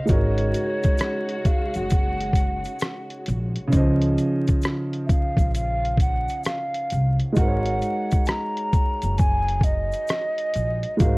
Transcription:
Already playing: string section C#3
0.05 upright piano G#3 D#4, string section G#3 F#4, flute C#5, kick, closed hi-hat, shaker
0.09 upright bass G#1, upright piano F#4 A#4
0.14 upright piano C#5
0.38 closed hi-hat
0.54 closed hi-hat, shaker
0.83 kick, closed hi-hat, shaker
0.98 cross-stick, closed hi-hat, shaker
1.29 closed hi-hat
1.45 flute F5, kick, closed hi-hat, shaker
1.74 upright bass F#1, flute F#5, closed hi-hat, shaker
1.90 kick, closed hi-hat, shaker
2.21 closed hi-hat
2.33 kick, closed hi-hat, shaker
2.64 closed hi-hat, shaker
2.79 cross-stick, closed hi-hat, shaker
3.10 closed hi-hat
3.26 upright bass A#1, closed hi-hat, shaker
3.56 closed hi-hat
3.68 upright piano C#3 C#4
3.72 upright bass C#2, upright piano D#4 C5, kick, closed hi-hat, shaker
3.76 upright piano F3 D#5
4.01 closed hi-hat
4.18 closed hi-hat, shaker
4.47 kick, closed hi-hat, shaker
4.62 cross-stick, closed hi-hat, shaker
4.93 closed hi-hat
5.05 flute E5
5.09 flute F5, kick, closed hi-hat, shaker
5.37 upright bass A#1, kick, closed hi-hat, shaker
5.55 flute F5, closed hi-hat, shaker
5.85 closed hi-hat
5.97 flute F#5, kick, closed hi-hat, shaker
6.28 closed hi-hat, shaker
6.44 flute F5, cross-stick, closed hi-hat, shaker
6.74 closed hi-hat
6.90 upright bass C2, closed hi-hat, shaker
7.20 closed hi-hat
7.32 upright piano G#3 D#4, shaker
7.37 upright bass G#1, upright piano F#4 A#4 C5, flute F#5, kick, closed hi-hat
7.47 upright piano C#5
7.66 closed hi-hat
7.82 closed hi-hat, shaker
8.11 kick, closed hi-hat, shaker
8.25 flute A#5, cross-stick, closed hi-hat, shaker
8.57 closed hi-hat
8.73 kick, closed hi-hat, shaker
9.02 upright bass F#1, closed hi-hat, shaker
9.18 flute G#5, kick, closed hi-hat, shaker
9.49 closed hi-hat
9.61 flute D#5, kick, closed hi-hat, shaker
9.92 closed hi-hat, shaker
10.07 cross-stick, closed hi-hat, shaker
10.38 closed hi-hat
10.54 upright bass A#1, closed hi-hat, shaker
10.83 closed hi-hat
10.97 upright bass G#1, upright piano G#3 D#4, flute F5, kick, closed hi-hat, shaker
11.01 upright piano F#4 A#4
11.05 upright piano C5

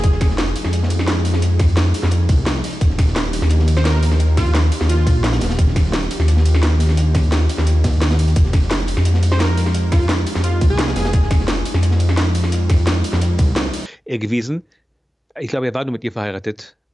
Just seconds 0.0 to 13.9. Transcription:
Already playing: detuned saw bass F1, analog synth pad F3 G#3 D#4, digital synth lead G#4
0.04 analog synth pad G#4, kick, closed hi-hat
0.12 snare
0.21 kick, snare, closed hi-hat, ride
0.30 snare
0.38 snare, closed hi-hat
0.48 closed hi-hat
0.56 closed hi-hat, open hi-hat, ride
0.65 detuned saw bass F2, snare
0.73 closed hi-hat
0.83 snare
0.90 closed hi-hat, ride
0.99 snare
1.08 snare, closed hi-hat
1.25 snare, closed hi-hat, open hi-hat, ride
1.34 snare
1.42 closed hi-hat
1.59 kick, snare, closed hi-hat, ride
1.69 closed hi-hat
1.77 snare, closed hi-hat
1.94 closed hi-hat, open hi-hat, ride
2.03 detuned saw bass F2, snare
2.11 closed hi-hat
2.29 detuned saw bass C2, kick, snare, closed hi-hat, ride
2.46 snare, closed hi-hat
2.54 snare
2.63 analog synth pad D4 G4, open hi-hat, ride
2.73 closed hi-hat
2.81 detuned saw bass D#1, kick, closed hi-hat
2.90 snare
2.98 kick, snare, closed hi-hat, ride
3.08 snare
3.16 snare, closed hi-hat
3.25 closed hi-hat
3.33 closed hi-hat, open hi-hat, ride
3.42 detuned saw bass D#2, snare
3.50 closed hi-hat
3.59 snare
3.68 closed hi-hat, ride
3.77 digital synth lead C5, snare
3.85 digital synth lead A#4, snare, closed hi-hat
4.03 snare, closed hi-hat, open hi-hat, ride
4.11 snare
4.20 closed hi-hat
4.37 digital synth lead F4, kick, snare, closed hi-hat, ride
4.46 closed hi-hat
4.54 snare, closed hi-hat
4.72 closed hi-hat, open hi-hat, ride
4.80 detuned saw bass D#2, snare
4.89 digital synth lead F4, closed hi-hat
5.06 detuned saw bass A#1, kick, snare, closed hi-hat, ride
5.23 snare, closed hi-hat
5.32 snare, closed hi-hat
5.41 detuned saw bass D#1, analog synth pad F4, snare, closed hi-hat, open hi-hat, ride
5.50 snare, closed hi-hat
5.59 kick, closed hi-hat
5.68 snare
5.76 kick, snare, closed hi-hat, ride
5.85 snare
5.92 snare, closed hi-hat
6.02 closed hi-hat
6.11 closed hi-hat, open hi-hat, ride
6.20 detuned saw bass D#2, snare
6.28 closed hi-hat
6.37 snare
6.46 closed hi-hat, ride
6.55 snare
6.62 snare, closed hi-hat
6.80 snare, closed hi-hat, open hi-hat, ride
6.89 snare
6.97 closed hi-hat
7.15 kick, snare, closed hi-hat, ride
7.24 closed hi-hat
7.32 snare, closed hi-hat
7.49 closed hi-hat, open hi-hat, ride
7.58 detuned saw bass D#2, snare
7.67 closed hi-hat
7.84 detuned saw bass D#2, kick, snare, closed hi-hat, ride
7.93 closed hi-hat
8.02 snare, closed hi-hat
8.10 snare, closed hi-hat
8.19 closed hi-hat, open hi-hat, ride
8.28 closed hi-hat
8.36 detuned saw bass F1, analog synth pad F3 G#3 D#4, kick, closed hi-hat
8.45 snare
8.53 kick, snare, closed hi-hat, ride
8.62 snare
8.71 snare, closed hi-hat
8.79 closed hi-hat
8.87 closed hi-hat, open hi-hat, ride
8.97 detuned saw bass F2, snare
9.05 closed hi-hat
9.14 snare
9.23 closed hi-hat, ride
9.32 digital synth lead C5, snare
9.39 digital synth lead A#4, snare, closed hi-hat
9.57 snare, closed hi-hat, open hi-hat, ride
9.66 snare
9.75 closed hi-hat
9.92 digital synth lead F4, kick, snare, closed hi-hat, ride
10.02 closed hi-hat
10.09 snare, closed hi-hat
10.26 closed hi-hat, open hi-hat, ride
10.35 detuned saw bass F2, snare
10.44 digital synth lead F4, closed hi-hat
10.61 detuned saw bass C2, kick, snare, closed hi-hat, ride
10.70 digital synth lead G#4
10.79 snare, closed hi-hat
10.87 snare, closed hi-hat
10.96 detuned saw bass F1, digital synth lead G#4, snare, closed hi-hat, open hi-hat, ride
11.05 snare, closed hi-hat
11.13 analog synth pad F4, kick, closed hi-hat
11.22 snare
11.30 kick, snare, closed hi-hat, ride
11.40 snare
11.48 snare, closed hi-hat
11.57 closed hi-hat
11.65 closed hi-hat, open hi-hat, ride
11.74 detuned saw bass F2, snare
11.83 closed hi-hat
11.91 snare
11.99 closed hi-hat, ride
12.09 snare
12.17 snare, closed hi-hat
12.35 snare, closed hi-hat, open hi-hat, ride
12.44 snare
12.52 closed hi-hat
12.69 kick, snare, closed hi-hat, ride
12.79 closed hi-hat
12.87 snare, closed hi-hat
13.04 closed hi-hat, open hi-hat, ride
13.13 detuned saw bass F2, snare
13.21 closed hi-hat
13.38 detuned saw bass C2, kick, snare, closed hi-hat, ride
13.56 snare, closed hi-hat
13.65 snare
13.73 analog synth pad F3 D4 G4, open hi-hat, ride
13.83 closed hi-hat

